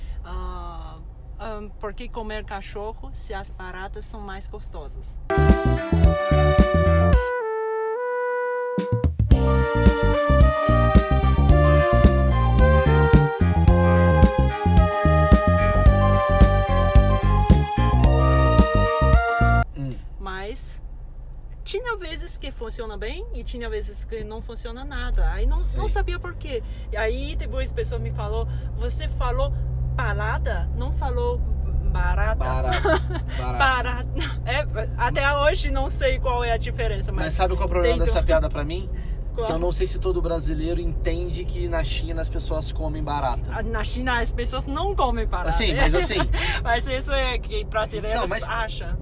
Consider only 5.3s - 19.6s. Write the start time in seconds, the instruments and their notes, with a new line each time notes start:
Already playing: string section E4 E5, flugelhorn G4
5.37 fingered electric bass D2, muted clean electric guitar stroke, closed hi-hat
5.49 kick, snare, closed hi-hat, tambourine
5.64 fingered electric bass B1, muted clean electric guitar stroke, closed hi-hat
5.76 clean electric guitar G3 D4 F#4, open hi-hat, tambourine
5.92 fingered electric bass E2, muted clean electric guitar stroke, closed hi-hat
6.03 string section F#4 F#5, flugelhorn D5, muted clean electric guitar stroke, kick, closed hi-hat, tambourine
6.18 clean electric guitar G3 D4 F#4, closed hi-hat
6.31 fingered electric bass D2, clean electric guitar G3 D4 F#4, open hi-hat, tambourine
6.46 muted clean electric guitar stroke, closed hi-hat
6.58 muted clean electric guitar stroke, kick, snare, closed hi-hat, tambourine
6.74 fingered electric bass E2, muted clean electric guitar stroke, closed hi-hat
6.85 fingered electric bass E2, clean electric guitar G3 D4 F#4, open hi-hat, tambourine
7.01 fingered electric bass F2, muted clean electric guitar stroke, closed hi-hat
7.13 flugelhorn B4, kick, crash
7.41 flugelhorn A4
7.96 flugelhorn B4
8.78 snare
8.92 high tom
9.04 mid tom
9.19 floor tom
9.31 fingered electric bass C2, string section D4 D5, flugelhorn A#4, muted clean electric guitar stroke, kick, crash
9.46 clean electric guitar D#4 A#4 D5, closed hi-hat
9.58 clean electric guitar D#4 A#4 D5, open hi-hat, tambourine
9.74 fingered electric bass A#1, muted clean electric guitar stroke, closed hi-hat
9.86 kick, snare, closed hi-hat, tambourine
10.01 fingered electric bass G1, muted clean electric guitar stroke, closed hi-hat
10.13 clean electric guitar D#4 A#4 D5, flugelhorn D5, open hi-hat, tambourine
10.28 fingered electric bass C2, muted clean electric guitar stroke, closed hi-hat
10.40 flugelhorn D#5, muted clean electric guitar stroke, kick, closed hi-hat, tambourine
10.55 clean electric guitar D#4 A#4 D5, closed hi-hat
10.67 fingered electric bass A#1, clean electric guitar D#4 A#4 D5, string section G4 G5, open hi-hat, tambourine
10.83 muted clean electric guitar stroke, closed hi-hat
10.95 muted clean electric guitar stroke, kick, snare, closed hi-hat, tambourine
11.10 fingered electric bass C2, muted clean electric guitar stroke, closed hi-hat
11.22 fingered electric bass C2, clean electric guitar D#4 A#4 D5, open hi-hat, tambourine
11.37 fingered electric bass C#2, muted clean electric guitar stroke, closed hi-hat
11.49 fingered electric bass D2, string section F4 F5, flugelhorn D5, muted clean electric guitar stroke, kick, closed hi-hat
11.64 clean electric guitar D4 G#4 C5, closed hi-hat
11.76 clean electric guitar D4 G#4 C5, open hi-hat
11.92 fingered electric bass A#1, muted clean electric guitar stroke, closed hi-hat
12.04 fingered electric bass C2, kick, snare, closed hi-hat, tambourine
12.19 muted clean electric guitar stroke, closed hi-hat
12.31 fingered electric bass A#1, clean electric guitar D4 G#4 C5, string section G4 G5, open hi-hat, tambourine
12.47 muted clean electric guitar stroke, closed hi-hat
12.58 fingered electric bass D2, flugelhorn C5, muted clean electric guitar stroke, kick, closed hi-hat, tambourine
12.73 clean electric guitar D4 G#4 C5, closed hi-hat
12.85 fingered electric bass D2, clean electric guitar D4 G#4 C5, flugelhorn A#4, open hi-hat, tambourine
13.01 muted clean electric guitar stroke, closed hi-hat
13.12 fingered electric bass D3, muted clean electric guitar stroke, kick, snare, closed hi-hat, tambourine
13.28 muted clean electric guitar stroke, closed hi-hat
13.40 fingered electric bass F2, clean electric guitar G#3 D#4 G4, string section G#4 G#5, open hi-hat, tambourine
13.56 fingered electric bass E2, muted clean electric guitar stroke, closed hi-hat
13.67 fingered electric bass F2, flugelhorn C5, muted clean electric guitar stroke, kick, closed hi-hat, tambourine
13.83 clean electric guitar G#3 D#4 G4, closed hi-hat
13.94 clean electric guitar G#3 D#4 G4, open hi-hat, tambourine
14.10 fingered electric bass D#2, muted clean electric guitar stroke, closed hi-hat
14.22 kick, snare, closed hi-hat, tambourine
14.37 fingered electric bass C2, muted clean electric guitar stroke, closed hi-hat
14.49 clean electric guitar G#3 D#4 G4, open hi-hat, tambourine
14.64 fingered electric bass F2, muted clean electric guitar stroke, closed hi-hat
14.76 flugelhorn D#5, muted clean electric guitar stroke, kick, closed hi-hat, tambourine
14.91 clean electric guitar G#3 D#4 G4, closed hi-hat
15.03 fingered electric bass D#2, muted clean electric guitar stroke, open hi-hat, tambourine
15.19 muted clean electric guitar stroke, closed hi-hat
15.31 muted clean electric guitar stroke, kick, snare, closed hi-hat, tambourine
15.47 fingered electric bass F2, muted clean electric guitar stroke, closed hi-hat
15.58 fingered electric bass F1, clean electric guitar G#3 D#4 G4, open hi-hat, tambourine
15.74 fingered electric bass F#1, muted clean electric guitar stroke, closed hi-hat
15.86 fingered electric bass G1, string section G4 G5, flugelhorn D5, muted clean electric guitar stroke, kick, closed hi-hat
16.01 clean electric guitar F4 G4 C5, closed hi-hat
16.13 clean electric guitar F4 G4 C5, open hi-hat, tambourine
16.28 fingered electric bass F1, muted clean electric guitar stroke, closed hi-hat
16.40 fingered electric bass G1, kick, snare, closed hi-hat, tambourine
16.56 muted clean electric guitar stroke, closed hi-hat
16.67 fingered electric bass F1, clean electric guitar F4 G4 C5, flugelhorn D5, open hi-hat, tambourine
16.83 muted clean electric guitar stroke, closed hi-hat
16.94 fingered electric bass G1, muted clean electric guitar stroke, kick, closed hi-hat, tambourine
17.09 clean electric guitar F4 G4 C5, closed hi-hat
17.21 fingered electric bass G1, clean electric guitar F4 G4 C5, string section G#4 G#5, open hi-hat, tambourine
17.37 muted clean electric guitar stroke, closed hi-hat
17.49 fingered electric bass D2, muted clean electric guitar stroke, kick, snare, closed hi-hat, tambourine
17.64 muted clean electric guitar stroke, closed hi-hat
17.76 fingered electric bass A#1, clean electric guitar F4 G4 C5, open hi-hat, tambourine
17.92 fingered electric bass B1, muted clean electric guitar stroke, closed hi-hat
18.04 fingered electric bass C2, string section A#4 A#5, flugelhorn D#5, muted clean electric guitar stroke, kick, closed hi-hat, tambourine
18.19 clean electric guitar D#4 A#4 D5, closed hi-hat
18.30 clean electric guitar D#4 A#4 D5, open hi-hat, tambourine
18.46 fingered electric bass A#1, muted clean electric guitar stroke, closed hi-hat
18.59 kick, snare, closed hi-hat, tambourine
18.74 fingered electric bass G1, muted clean electric guitar stroke, closed hi-hat
18.85 clean electric guitar D#4 A#4 D5, open hi-hat, tambourine
19.01 fingered electric bass C2, muted clean electric guitar stroke, closed hi-hat
19.13 flugelhorn F5, muted clean electric guitar stroke, kick, closed hi-hat, tambourine
19.28 clean electric guitar D#4 A#4 D5, closed hi-hat
19.40 fingered electric bass A#1, clean electric guitar D#4 A#4 D5, open hi-hat, tambourine
19.56 muted clean electric guitar stroke, closed hi-hat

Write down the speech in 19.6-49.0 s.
Hum. Mas. Tinha vezes que funciona bem e tinha vezes que não funciona nada. Aí não, Sim. não sabia por quê. E aí depois a pessoa me falou: você falou parada, não falou barata. Barato. Barato. Barata. É, até hoje não sei qual é a diferença, mas, Mas sabe qual é o problema dessa piada pra mim? Que eu não sei se todo brasileiro entende que na China as pessoas comem barata. Na China as pessoas não comem barata. Assim, mas assim- mas isso é que brasileiros Não, mas- acham.